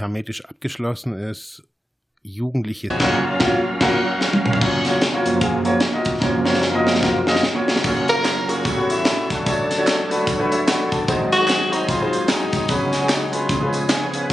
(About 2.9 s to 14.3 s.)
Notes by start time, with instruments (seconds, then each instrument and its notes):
Already playing: saxophone section A#3 C#4 F#4
3.00 grand piano F#1 F#2 A#3 F4 F#4 C#5, tonewheel organ F#3 C#4 A#4 F5, kick, snare, crash
3.24 saxophone section A#3 C#4 F4
3.40 grand piano A#3 F4 F#4 C#5, kick, snare
3.64 saxophone section F4
3.79 saxophone section A#3 C#4 F#4, grand piano A#3 F4 F#4 A#4, kick, snare, crash
4.21 snare
4.33 high tom
4.46 mid tom
4.53 floor tom
4.61 grand piano F#1 F#2 A#3 F4 F#4 C#5, kick, crash
4.85 grand piano A#3 F4 F#4 C#5, snare, closed hi-hat
5.02 snare, closed hi-hat
5.13 grand piano A#3 F4 F#4 C#5
5.25 tonewheel organ F#2 F3 A#3, closed hi-hat
5.41 grand piano A#3 F4 F#4 G#4, kick, closed hi-hat
5.65 grand piano A#3 F4 F#4 C#5, closed hi-hat
5.80 snare, closed hi-hat
5.93 grand piano A#3 F4 F#4 D#5
6.05 kick, closed hi-hat
6.20 grand piano F#1 F#2 A#3 F4 F#4 C#5, tonewheel organ F#2 F3 A#3, kick, snare
6.45 grand piano A#3 F4 F#4 C#5, snare
6.54 snare
6.62 snare
6.74 grand piano A#3 F4 F#4 D#5
6.87 snare
6.95 snare
7.02 grand piano A#3 F4 F#4 A#4, kick, snare
7.27 tonewheel organ F#2 F3 A#3, grand piano A#3 F4 F#4 D#5, snare
7.35 snare
7.43 snare
7.55 grand piano A#3 F4 F#4 C#5
7.68 snare
7.76 snare
7.83 grand piano F#1 F#2 A#3 F4 F#4 C#5, tonewheel organ F#3 C#4 F4 A4, kick, crash, tambourine
7.90 tonewheel organ A#4
8.08 tenor saxophone A#4, closed hi-hat, tambourine
8.15 grand piano A#3 F4 F#4 C#5
8.25 snare, clap, closed hi-hat, tambourine
8.48 grand piano A#3 F4 F#4 G#4, tenor saxophone F#4, closed hi-hat, tambourine
8.65 grand piano A1 A2, tonewheel organ G3 B3 C#4 F#4 A4, kick, closed hi-hat, tambourine
8.77 grand piano B3 F#4 G4 C#5
8.90 tenor saxophone E4, closed hi-hat, tambourine
9.05 grand piano B3 F#4 G4 E5, snare, clap, closed hi-hat, tambourine
9.30 tenor saxophone D4, kick, snare, closed hi-hat, tambourine
9.45 grand piano D2 D3 A3 D4 F#4 C#5, tonewheel organ F#3 D4 A4 C#5, kick, closed hi-hat, tambourine
9.71 snare, closed hi-hat, tambourine
9.78 grand piano A3 D4 F#4 C#5
9.87 snare, clap, closed hi-hat, tambourine
10.10 grand piano A3 D4 F#4 B4, closed hi-hat, tambourine
10.27 kick, closed hi-hat, tambourine
10.39 grand piano A3 D4 F#4 B4
10.52 grand piano E5, closed hi-hat, tambourine
10.67 grand piano A3 D4 F#4 B4 F#5, tonewheel organ C#5, snare, clap, closed hi-hat, tambourine
10.92 tonewheel organ D5, grand piano A5, kick, closed hi-hat, tambourine
11.07 grand piano G#1 G#2 G#3 D#4 F#4 C5, tonewheel organ F#3 C4 D#4 G#4, kick, closed hi-hat, tambourine
11.32 tenor saxophone F#4, closed hi-hat, tambourine
11.40 grand piano G#3 D#4 F#4 C5
11.47 snare, clap, closed hi-hat, tambourine
11.72 grand piano G#3 D#4 F#4 C5, tenor saxophone D#4, closed hi-hat, tambourine
11.89 tenor saxophone F4, kick, closed hi-hat, tambourine
12.01 grand piano G#3 D#4 F#4 C5
12.13 closed hi-hat, tambourine
12.28 grand piano G#3 D#4 F#4 G#4, tenor saxophone D#4, snare, clap, closed hi-hat, tambourine
12.53 kick, snare, closed hi-hat, tambourine
12.68 grand piano C#2 C#3 G#3 C#4 F#4 B4, tonewheel organ F3 B3 C#4 G#4, tenor saxophone C#4, kick, closed hi-hat, tambourine
12.73 tonewheel organ F#3
12.93 snare, closed hi-hat, tambourine
13.01 grand piano G#3 C#4 F#4 G#4
13.09 tenor saxophone D#4, snare, clap, closed hi-hat, tambourine
13.33 grand piano G#3 C#4 F#4 B4, tenor saxophone F4, closed hi-hat, tambourine
13.49 grand piano C#2 C#3, tonewheel organ F3 B3 C#4 G#4, kick, closed hi-hat, tambourine
13.62 grand piano G#3 C#4 F4 B4
13.73 closed hi-hat, tambourine
13.89 tonewheel organ C#5, grand piano F5 G#5, snare, clap, closed hi-hat, tambourine
14.14 tonewheel organ B4, grand piano C#5 F5, closed hi-hat, tambourine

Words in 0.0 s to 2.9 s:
hermetisch abgeschlossen ist, jugendliche